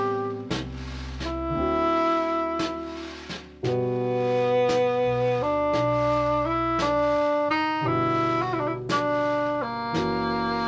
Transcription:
Already playing: upright bass A1, grand piano G3 B3 C4 A4, tenor saxophone G4
0.49 upright bass C2, brush sweep, snare, hi-hat pedal
1.20 snare
1.25 tenor saxophone E4
1.49 grand piano D3 A3
1.55 upright bass D2, grand piano C4, brush sweep
1.60 grand piano F#4
2.59 brush sweep, snare, hi-hat pedal
3.29 snare
3.63 upright bass G1, grand piano B2 G3 B3 F#4, brush sweep, snare
3.68 tenor saxophone B3
4.69 brush sweep, snare, hi-hat pedal
5.03 upright bass B1
5.38 upright bass D2
5.42 tenor saxophone D4
5.73 upright bass B1, brush sweep, snare
6.46 tenor saxophone E4
6.79 tenor saxophone D4, brush sweep, snare, hi-hat pedal
7.13 upright bass G1
7.48 upright bass F#1, tenor saxophone D#4
7.81 upright bass G1, grand piano B2 D3 G3, brush sweep
7.86 tenor saxophone E4, grand piano F#4
8.41 tenor saxophone F#4
8.53 tenor saxophone E4
8.60 tenor saxophone D4
8.67 tenor saxophone E4
8.89 tenor saxophone D4, brush sweep, snare, hi-hat pedal
9.62 tenor saxophone A#3
9.92 upright bass F#1, grand piano E3 A#3 C#4, brush sweep, snare
9.97 grand piano F#4

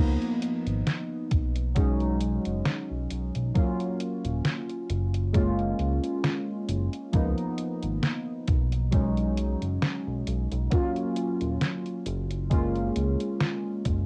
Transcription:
Already playing: analog synth bass C#2, synth keys F3 A#3
0.00 synth keys B3 D#4
0.22 closed hi-hat
0.42 closed hi-hat
0.67 analog synth bass G#1, closed hi-hat
0.87 snare, closed hi-hat
1.31 analog synth bass B1, kick, closed hi-hat
1.56 closed hi-hat
1.75 synth keys F#3 G#3 C#4 D#4, kick, closed hi-hat
2.00 closed hi-hat
2.21 closed hi-hat
2.45 analog synth bass F#1, closed hi-hat
2.65 snare, closed hi-hat
2.91 analog synth bass B1
3.10 analog synth bass B1, closed hi-hat
3.35 analog synth bass B1, closed hi-hat
3.54 synth keys F#3 A#3 C#4 F4, kick, closed hi-hat
3.80 closed hi-hat
4.00 closed hi-hat
4.25 analog synth bass D#1, closed hi-hat
4.45 snare, closed hi-hat
4.70 closed hi-hat
4.90 analog synth bass F#1, closed hi-hat
5.14 closed hi-hat
5.33 synth keys G#3 A#3 C#4 F4, kick, closed hi-hat
5.59 closed hi-hat
5.79 analog synth bass C#2, closed hi-hat
6.04 closed hi-hat
6.24 snare, closed hi-hat
6.69 analog synth bass F#1, closed hi-hat
6.93 closed hi-hat
7.12 analog synth bass C#2, synth keys F3 A#3 B3 D#4, kick, closed hi-hat
7.38 closed hi-hat
7.58 closed hi-hat
7.83 analog synth bass G#1, closed hi-hat
8.03 snare, closed hi-hat
8.48 analog synth bass B1, kick, closed hi-hat
8.72 closed hi-hat
8.91 synth keys F#3 G#3 C#4 D#4, kick, closed hi-hat
9.17 closed hi-hat
9.37 closed hi-hat
9.62 analog synth bass F#1, closed hi-hat
9.82 snare, closed hi-hat
10.07 analog synth bass B1
10.27 analog synth bass B1, closed hi-hat
10.52 analog synth bass B1, closed hi-hat
10.70 synth keys F#3 A#3 C#4 F4, kick, closed hi-hat
10.96 closed hi-hat
11.16 closed hi-hat
11.41 analog synth bass D#1, closed hi-hat
11.61 snare, closed hi-hat
11.86 closed hi-hat
12.06 analog synth bass F#1, closed hi-hat
12.31 closed hi-hat
12.50 synth keys G#3 A#3 C#4 F4, kick, closed hi-hat
12.76 closed hi-hat
12.96 analog synth bass C#2, closed hi-hat
13.20 closed hi-hat
13.40 snare, closed hi-hat
13.85 analog synth bass F#1, kick, closed hi-hat

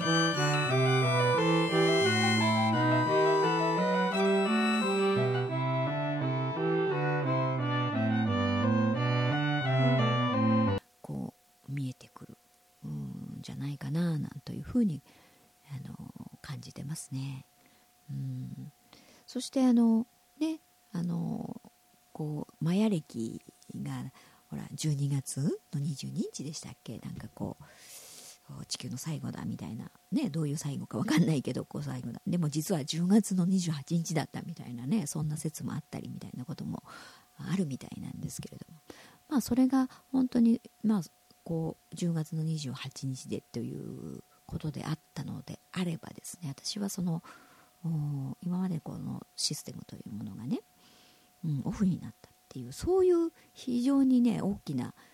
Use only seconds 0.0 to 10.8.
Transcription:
0.00 cello E3, violin D5 G6
0.36 cello D3, viola F#4, violin F#6
0.53 violin E6
0.70 cello C3, viola G4, violin E5 D6
0.86 violin F#5
1.03 cello B2, viola B4, violin E5
1.20 violin D5
1.36 cello E3, viola A4, violin C5 C6
1.71 cello E3, viola G4, violin D5
1.87 violin E5
2.05 cello A2, viola F#4, violin F#5
2.22 violin G5
2.40 viola E4, violin A5
2.56 violin G5
2.73 cello B2, viola D#4, violin F#5 B5
2.91 violin E5
3.08 cello D#3, viola G4, violin D#5
3.25 violin E5
3.42 cello E3, viola A4, violin F#5
3.60 violin E5
3.76 cello F#3, viola B4, violin D#5
3.94 violin F#5
4.12 cello G3, viola G4, violin E5 E6
4.19 violin D6
4.26 violin E6
4.45 cello A3, viola F#4, violin D5
4.81 cello G3, viola G4, violin C5
4.99 violin D5
5.16 cello B2, violin E5
5.34 violin F#5
5.51 cello C3, viola E4, violin E5
5.86 cello D3, viola D4
6.21 cello C3, viola E4, violin A4
6.56 cello E3, viola G4
6.90 cello D3, viola F#4, violin B4
7.25 cello C3, viola E4, violin C5
7.59 cello B2, viola D4, violin D5
7.94 cello A2, viola C4, violin E5
8.12 violin F#5
8.28 cello G2, viola B3, violin D5
8.62 cello A2, violin C5
8.96 cello B2, viola D4, violin D5
9.31 cello D3, violin F#5
9.65 cello C3, viola C4, violin E5
9.82 viola B3
9.99 cello B2, viola A3, violin D5
10.17 viola B3
10.33 cello A2, viola C4, violin C5
10.66 cello G2, viola D4, violin B4

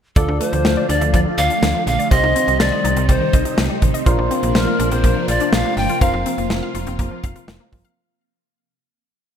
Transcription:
0.16 fm bass D2, string machine D3 F3 A3 F4, synth keys D4 F4 A4 D5, pan flute A4, synth arpeggio sound D5, kick, closed hi-hat
0.28 fm bass D2, synth arpeggio sound D4
0.40 synth arpeggio sound A3, pan flute C5, closed hi-hat
0.53 fm bass D2, synth arpeggio sound F3, closed hi-hat
0.65 fm bass D2, synth arpeggio sound D3, snare
0.77 synth arpeggio sound D5
0.89 fm bass D2, synth arpeggio sound D4, pan flute D5, closed hi-hat
1.01 fm bass D2, synth arpeggio sound A3, closed hi-hat
1.14 fm bass D2, synth arpeggio sound F3, pan flute D5, kick, closed hi-hat
1.26 synth arpeggio sound D3
1.38 fm bass D2, synth arpeggio sound D5, pan flute F5, closed hi-hat
1.50 synth arpeggio sound D4, closed hi-hat
1.62 fm bass D2, snare
1.75 synth arpeggio sound F3
1.87 fm bass A#1, synth arpeggio sound D3, pan flute F5, closed hi-hat
1.99 synth arpeggio sound D5, closed hi-hat
2.11 fm bass C2, string machine C3 D#3 G3 D#4, synth keys C4 D#4 G4 C5, synth arpeggio sound D#5, pan flute D#5, kick, closed hi-hat
2.23 fm bass C2, synth arpeggio sound D#4
2.35 synth arpeggio sound C4, closed hi-hat
2.48 fm bass C2, synth arpeggio sound G3, closed hi-hat
2.60 fm bass C2, synth arpeggio sound D#3, pan flute D5, snare
2.72 synth arpeggio sound D#5
2.84 fm bass C2, synth arpeggio sound D#4, closed hi-hat
2.97 fm bass C2, synth arpeggio sound C4, closed hi-hat
3.09 fm bass C2, synth arpeggio sound G3, pan flute C5, kick, closed hi-hat
3.21 synth arpeggio sound D#3
3.33 fm bass C2, synth arpeggio sound D#5, kick, closed hi-hat
3.45 synth arpeggio sound D#4, closed hi-hat
3.58 fm bass C2, snare
3.70 synth arpeggio sound G3
3.82 fm bass A1, synth arpeggio sound D#3, kick, closed hi-hat
3.94 synth arpeggio sound D#5, closed hi-hat
4.06 fm bass A#1, string machine F3 A#3 D4, synth keys D4 F4 A#4 C5, synth arpeggio sound F4, kick, closed hi-hat
4.19 fm bass A#1, synth arpeggio sound D4
4.31 synth arpeggio sound C4, closed hi-hat
4.43 fm bass A#1, synth arpeggio sound A#3, closed hi-hat
4.55 fm bass A#1, synth arpeggio sound F3, pan flute A#4, snare
4.67 synth arpeggio sound F4
4.79 fm bass A#1, synth arpeggio sound D4, closed hi-hat
4.91 fm bass A#1, synth arpeggio sound C4, pan flute C5, closed hi-hat
5.04 fm bass A#1, synth arpeggio sound A#3, kick, closed hi-hat
5.16 synth arpeggio sound F3
5.28 fm bass A#1, synth arpeggio sound F4, pan flute D5, closed hi-hat
5.40 synth arpeggio sound D4, closed hi-hat
5.52 fm bass A#1, pan flute F5, snare
5.65 synth arpeggio sound A#3
5.77 fm bass G1, synth arpeggio sound F3, pan flute G5, open hi-hat
5.89 synth arpeggio sound F4, closed hi-hat
6.01 fm bass F1, synth keys C4 F4 A#4 C5, string machine F4, pan flute F5, synth arpeggio sound F5, kick, closed hi-hat
6.13 fm bass F1, synth arpeggio sound F4
6.26 synth arpeggio sound C4, closed hi-hat
6.38 fm bass F1, synth arpeggio sound A#3, closed hi-hat
6.50 fm bass F1, synth arpeggio sound F3, snare
6.63 synth arpeggio sound F5
6.75 fm bass F1, synth arpeggio sound F4, closed hi-hat
6.87 fm bass F1, synth arpeggio sound C4, closed hi-hat
6.99 fm bass F1, synth arpeggio sound A#3, kick, closed hi-hat
7.11 synth arpeggio sound F3
7.24 fm bass F1, synth arpeggio sound F5, kick, closed hi-hat
7.36 synth arpeggio sound F4, closed hi-hat
7.48 fm bass F1, snare
7.60 synth arpeggio sound A#3
7.72 fm bass G1, synth arpeggio sound F3, kick, open hi-hat
7.85 synth arpeggio sound F5, closed hi-hat

